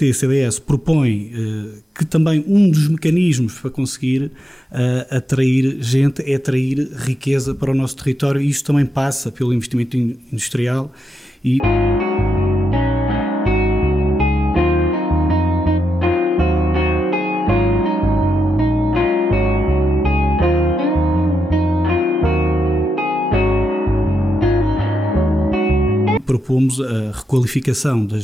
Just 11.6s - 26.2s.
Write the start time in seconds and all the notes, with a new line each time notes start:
11.63 G#1 G#2 F#3 C#4 D#4 F4
12.00 F#4
12.19 G#1
12.36 F#1
12.73 A#1 F#3 C#4 D#4
13.08 G#2 F#3 C#4
13.13 D#4
13.46 G#1 F#4
13.83 C#2
14.19 C#2 G#4
14.54 D#2 D#3 F#3 C4 D#4 F4 C5
14.59 F4
14.93 D#4
15.11 D#2
15.29 F2 D#4
15.66 F2 D#4
16.01 D#3 F#3 C4 F4
16.38 D#2 F#3 D#4 F#4 C5 F5
16.74 D#3 F#3 C4 F#4
17.13 G#4
17.47 G#1 G#2 F#3 G#3 C#4 D#4 F4 C#5
17.52 D#4
17.86 D#4
18.03 G#1
18.22 F#1
18.58 A#1 D#4
18.93 G#2 F#3 C#4 F4
18.98 D#4
19.30 G#1 G#3 D#4 F#4 C#5
19.68 C#2
20.04 C#2 G#4
20.39 D#2 D#3 F#3 C4 D#4 F4 C5
20.44 F4
20.79 D#4
20.96 D#2
21.14 F2
21.34 C#4
21.50 F2 D#4
21.85 D#3 F#3 C4
21.89 F4
22.21 D#2 F#3 D#4 F#4 A#4 F5
22.98 G#4
23.31 G#1 G#2 F#3 G#3 C#4 D#4 F#4 C#5
23.87 G#1
24.06 F#1
24.41 G#1 F#3 C#4 D#4 F4
24.61 D#4
24.77 G#2 F#3 C#4
24.82 D#4
25.14 D#2 G#3 D#4 F#4 C#5
25.51 F#4, muted picked electric bass stroke
25.69 C#2
25.88 G#2
26.07 A#4